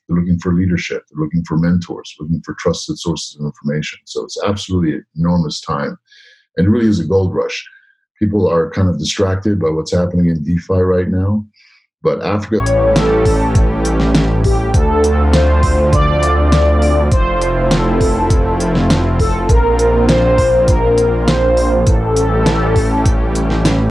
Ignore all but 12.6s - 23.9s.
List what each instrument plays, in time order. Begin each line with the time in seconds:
Already playing: detuned saw bass A1, analog synth pad E3 G3 A3 C#4 G4, analog polysynth C#5
12.66 closed hi-hat
12.96 analog polysynth A4, snare, closed hi-hat
13.25 kick, open hi-hat
13.55 kick, closed hi-hat
13.85 closed hi-hat
14.00 snare
14.15 snare, closed hi-hat
14.44 analog polysynth G4, kick, open hi-hat
14.74 detuned saw bass D2, analog synth pad D3 F3 A3 C4 F4, analog polysynth A4, kick, closed hi-hat
15.04 closed hi-hat
15.33 analog polysynth C5, snare, closed hi-hat
15.63 kick, open hi-hat
15.93 analog polysynth D5, kick, closed hi-hat
16.23 closed hi-hat
16.52 analog polysynth D5, snare, closed hi-hat
16.82 open hi-hat
17.11 detuned saw bass F1, analog synth pad A3 E4 F4, analog polysynth C5, kick, closed hi-hat
17.41 closed hi-hat
17.71 analog polysynth A4, snare, closed hi-hat
18.01 kick, open hi-hat
18.30 kick, closed hi-hat
18.60 closed hi-hat
18.75 snare
18.90 snare, closed hi-hat
19.20 analog polysynth A4, kick, open hi-hat
19.49 detuned saw bass A#1, analog synth pad A#3, analog polysynth A#4, kick, closed hi-hat
19.79 closed hi-hat
20.09 analog polysynth C5, snare, closed hi-hat
20.38 kick, open hi-hat
20.68 analog polysynth A#4, kick, closed hi-hat
20.98 closed hi-hat
21.28 analog polysynth C5, snare, closed hi-hat
21.57 open hi-hat
21.87 detuned saw bass A1, analog synth pad E3 G3 A3 C#4 G4, analog polysynth A4, kick, closed hi-hat
22.17 closed hi-hat
22.46 snare, closed hi-hat
22.76 kick, open hi-hat
23.06 kick, closed hi-hat
23.35 closed hi-hat
23.50 snare
23.65 snare, closed hi-hat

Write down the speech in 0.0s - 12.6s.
They're looking for leadership. They're looking for mentors, looking for trusted sources of information. So it's absolutely enormous time. And it really is a gold rush people are kind of distracted by what's happening in DeFi right now. But Africa